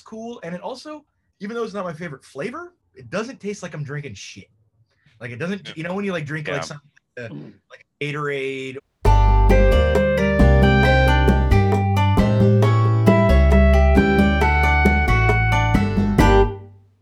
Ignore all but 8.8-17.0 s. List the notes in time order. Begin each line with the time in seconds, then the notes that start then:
9.05 G1 D3 G3 A#3 D4 G4, high bongo, high conga
9.28 high bongo, high conga
9.49 G3 A#3 D4 G4 C5, high bongo, high conga, claves
9.71 D2 G3 A#3 D4 G4 D5, high bongo, high conga
9.94 G3 C5, muted steel-string acoustic guitar stroke, high bongo, high conga
10.17 G3 A#4 D5, high conga, claves
10.39 C2 D3 G3 A#3 D4 G4, high bongo, low bongo, high conga
10.62 A#3 C4 D4 G4 D5 G5, high bongo, high conga
10.83 C3 D#3 G3 D4 G4 C5, high bongo, claves
11.06 D4, high bongo, high conga
11.28 D#3 G3 D4 G4, high bongo, high conga
11.50 G2 D#3 G3 D4 G4, high bongo, high conga, claves
11.72 muted steel-string acoustic guitar stroke, high bongo, high conga
11.96 D4, high conga
12.17 A2 C3 D#3 G3 D4 G4 C5, high bongo, low bongo, high conga, claves
12.40 G3 D4 G4, high bongo, high conga
12.62 E3 G3 C#4 E4, high bongo
12.85 high bongo, high conga
13.06 E3 G3 C#4 E4 E5, high bongo, high conga, claves
13.29 C#2 G3 C#4 E4 C#5, high bongo, high conga
13.50 G3 E5, muted steel-string acoustic guitar stroke, high bongo, high conga
13.73 G4, high conga, claves
13.95 D2 E3 G3 C#4 E4 G5, high bongo, low bongo, high conga
14.18 G3 C#4 E4 D5, high bongo, high conga
14.41 D3 A3 D4 F#4 A4 F#5, high bongo, claves
14.63 D4, high bongo, high conga
14.85 D3 A3 D4 F#4, high bongo, high conga
15.07 A1 A3 D4 F#4 F#5, high bongo, high conga, claves
15.29 muted steel-string acoustic guitar stroke, high bongo, high conga
15.52 D4, high conga
15.74 G1 D3 A3 D4 F#4 A4, high bongo, low bongo, high conga, claves
15.96 A3 D4 F#4, high bongo, high conga
16.18 G1 G2 D3 G3 A#3 D4 G4 G5, low bongo, low conga, claves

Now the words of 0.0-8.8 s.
cool. And it also, even though it's not my favorite flavor, it doesn't taste like I'm drinking shit. Like it doesn't, you know, when you like drink Yeah. like something uh, like Gatorade